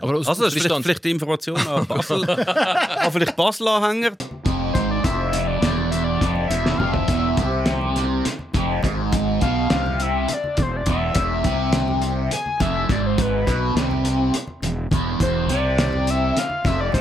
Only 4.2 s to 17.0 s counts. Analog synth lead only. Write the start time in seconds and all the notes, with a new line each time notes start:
4.73 C5
4.91 D5
5.04 E5
5.47 D5
5.91 E5
6.04 D5
6.48 E5
6.78 F5
6.92 E5
9.42 F5
10.02 E5
10.33 D5
10.62 C5
10.76 D5
10.90 E5
12.33 G#5
12.62 E5
12.91 D5
13.06 C5
13.22 B4
15.22 C5
15.50 D5
16.10 E5
16.38 F5
16.67 E5
16.81 D5
16.94 C5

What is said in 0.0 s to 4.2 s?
Aber aus, Also, das ist vielleicht, vielleicht die Information an Basel. an vielleicht Basel-Anhänger.